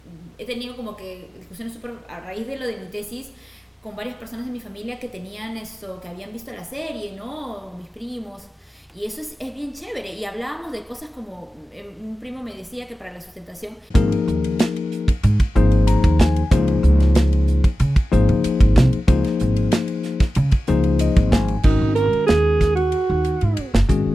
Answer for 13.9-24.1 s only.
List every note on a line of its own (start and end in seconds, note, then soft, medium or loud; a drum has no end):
13.94 14.08 G#1 medium
13.94 15.10 F3 medium
13.94 15.10 A#3 medium
13.94 15.10 D#4 medium
13.94 15.10 G#4 medium
13.94 15.10 A#4 medium
13.94 kick loud
13.94 hi-hat pedal medium
13.94 ride medium
14.12 ride medium
14.28 14.53 D#2 medium
14.28 hi-hat pedal medium
14.44 ride medium
14.59 snare loud
14.59 hi-hat pedal medium
14.59 ride medium
14.76 ride medium
14.92 hi-hat pedal medium
15.08 kick medium
15.08 ride medium
15.23 15.37 G#2 medium
15.23 hi-hat pedal medium
15.23 ride medium
15.40 kick medium
15.40 ride medium
15.55 15.94 G#1 medium
15.55 16.42 F3 medium
15.55 16.42 A#3 medium
15.55 16.42 D#4 medium
15.55 16.42 G#4 medium
15.55 16.42 C5 loud
15.55 hi-hat pedal medium
15.72 ride medium
15.87 16.17 A#5 medium
15.87 hi-hat pedal medium
15.87 ride medium
16.04 16.41 D#2 medium
16.04 kick medium
16.04 ride medium
16.19 16.49 G#5 medium
16.19 kick medium
16.19 snare loud
16.19 hi-hat pedal medium
16.36 ride medium
16.51 16.77 C#2 loud
16.51 17.66 F3 medium
16.51 17.66 A#3 medium
16.51 17.66 D#4 medium
16.51 17.67 G#4 medium
16.51 17.67 C5 medium
16.51 kick loud
16.51 hi-hat pedal medium
16.51 ride medium
16.68 ride medium
16.83 17.59 C#2 medium
16.83 hi-hat pedal medium
17.00 snare soft
17.00 ride medium
17.15 snare loud
17.15 hi-hat pedal medium
17.15 ride medium
17.33 ride medium
17.47 hi-hat pedal medium
17.64 kick medium
17.64 ride medium
17.80 17.93 C#3 loud
17.80 hi-hat pedal medium
17.80 ride medium
17.96 muted upright bass stroke soft
17.96 kick medium
17.96 ride medium
18.12 18.25 G#1 medium
18.12 18.98 F3 medium
18.12 18.98 A#3 medium
18.12 18.98 D#4 medium
18.12 18.98 G#4 medium
18.12 18.98 C5 medium
18.12 hi-hat pedal medium
18.29 18.41 C#3 medium
18.29 ride medium
18.44 muted upright bass stroke soft
18.44 hi-hat pedal medium
18.44 ride medium
18.60 18.73 G#1 medium
18.60 kick medium
18.60 ride medium
18.76 18.89 C2 medium
18.76 kick medium
18.76 snare loud
18.76 hi-hat pedal medium
18.93 muted upright bass stroke soft
18.93 ride medium
19.08 19.21 C#2 medium
19.08 20.23 F3 medium
19.08 20.23 A#3 medium
19.08 20.23 D#4 medium
19.08 20.23 G#4 medium
19.08 20.23 C5 medium
19.08 kick loud
19.08 hi-hat pedal medium
19.08 ride medium
19.24 snare soft
19.24 ride medium
19.40 19.66 G#1 medium
19.40 hi-hat pedal medium
19.56 ride medium
19.72 snare loud
19.72 hi-hat pedal medium
19.72 ride medium
19.88 ride medium
20.03 snare soft
20.03 hi-hat pedal medium
20.20 kick medium
20.20 snare soft
20.20 ride medium
20.35 20.49 C#3 loud
20.35 hi-hat pedal medium
20.35 ride medium
20.51 kick medium
20.51 ride medium
20.67 21.07 C#2 medium
20.67 21.54 F3 medium
20.67 21.54 A#3 medium
20.67 21.55 D#4 medium
20.67 21.55 G#4 medium
20.67 21.55 C5 medium
20.67 hi-hat pedal medium
20.84 ride medium
20.99 21.30 D#5 medium
20.99 hi-hat pedal medium
20.99 ride medium
21.16 21.54 G#1 medium
21.16 kick medium
21.16 ride medium
21.32 21.62 G#5 medium
21.32 kick medium
21.32 snare loud
21.32 hi-hat pedal medium
21.48 ride medium
21.63 21.77 G#1 medium
21.63 22.79 D#3 medium
21.63 22.79 G#3 medium
21.63 22.79 C#4 medium
21.63 21.94 D#4 medium
21.63 22.80 F#4 medium
21.63 22.80 A#4 medium
21.63 kick medium
21.63 crash medium
21.82 22.07 G#1 medium
21.95 22.26 A#4 medium
21.95 hi-hat pedal medium
21.95 ride soft
22.13 muted upright bass stroke soft
22.13 ride soft
22.27 22.93 D#2 medium
22.27 22.73 G#4 medium
22.27 snare loud
22.27 ride medium
22.61 kick medium
22.61 snare soft
22.61 hi-hat pedal medium
22.61 ride soft
22.75 23.69 F#4 medium
22.75 ride soft
22.92 ride medium
23.10 23.35 D#2 medium
23.24 hi-hat pedal medium
23.24 ride soft
23.41 23.54 G#2 medium
23.41 ride soft
23.57 muted upright bass stroke soft
23.57 ride medium
23.74 23.86 F#1 medium
23.74 snare medium
23.89 24.02 G#1 medium
23.89 24.14 D#3 medium
23.89 24.14 G#3 medium
23.89 24.14 C#4 medium
23.89 24.14 F#4 medium
23.89 24.14 G#4 medium
23.89 kick medium
23.89 hi-hat pedal medium
23.89 ride medium
24.06 muted upright bass stroke soft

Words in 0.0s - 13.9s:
he tenido como que discusiones súper a raíz de lo de mi tesis con varias personas de mi familia que tenían eso, que habían visto la serie, ¿no? Mis primos. Y eso es, es, bien chévere. Y hablábamos de cosas como, em, un primo me decía que para la sustentación